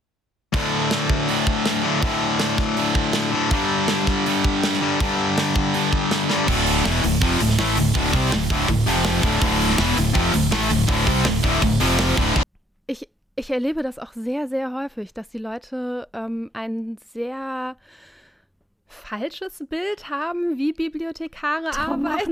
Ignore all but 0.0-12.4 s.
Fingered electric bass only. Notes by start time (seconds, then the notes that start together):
6.49 D1
6.85 E1
7.04 D1
7.22 F1
7.41 D1
7.59 A1
7.77 D1
7.95 D1
8.14 C2
8.33 D1
8.51 D1
8.69 D1
8.87 F1
9.24 D1
9.42 D1
9.79 E1
9.97 D1
10.15 F1
10.34 D1
10.52 A1
10.71 D1
10.89 D1
11.08 C2
11.26 D1
11.44 D1
11.63 D1
11.81 F1
12.18 D1
12.36 D1